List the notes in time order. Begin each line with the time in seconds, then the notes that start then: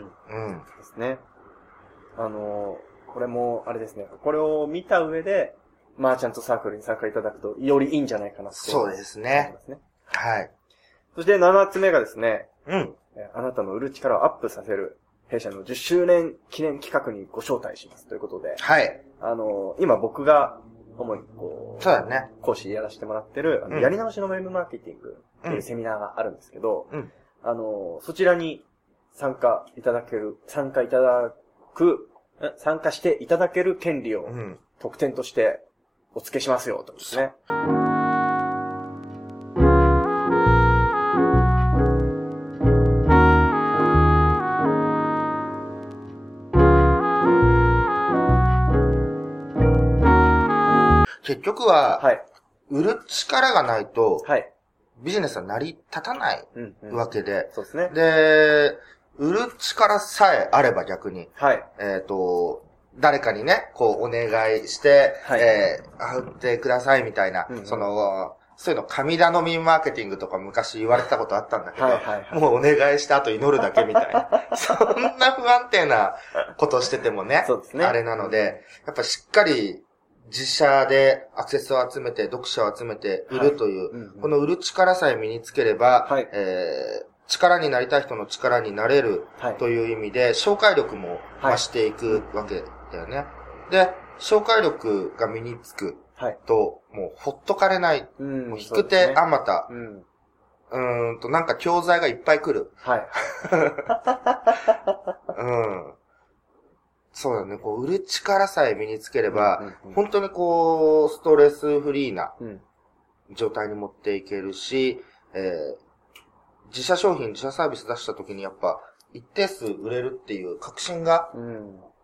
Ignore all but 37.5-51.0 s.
Already playing: D#3 A#3 C#4 F#4 G#4 A#4
37.63 D#3 A#3
37.67 C#4 F#4
39.56 C#2 F3 B3 C#4
39.61 F4 G#4
40.06 G#4
40.25 F3 B3 C#4
40.30 G#4 A#4
40.46 A#1
40.93 G#4
41.13 F3 B3 C#4
41.18 F#4 G#4
41.33 B1
41.73 D#3 B3 C#4
41.79 G#4
42.61 A#1 D#3 B3 C#4
42.66 G#4
43.06 D#2 D#3 A#3 A#4
43.10 C#4 F#4
43.53 G#4
43.74 D#3 A#3 C#4
43.80 F4
43.94 D#2
44.40 F#4
44.59 D#3 A#3 C#4
44.65 D#4 G#4
46.53 C#2 F3 B3 C#4 F4
46.59 G#4
47.01 G#4
47.20 F3 B3 C#4
47.26 F4 A#4
47.42 A#1
47.88 G#4
48.08 F3 B3 C#4
48.13 D#4 F#4
48.29 B1
48.68 D#3 B3
48.72 C#4 G#4
49.55 A#1 D#3 B3 C#4
49.61 A#4
50.00 D#2 D#3 A#3 C#4
50.05 F#4 A#4
50.49 G#4
50.67 D#3 A#3 C#4
50.73 F#4
50.90 D#2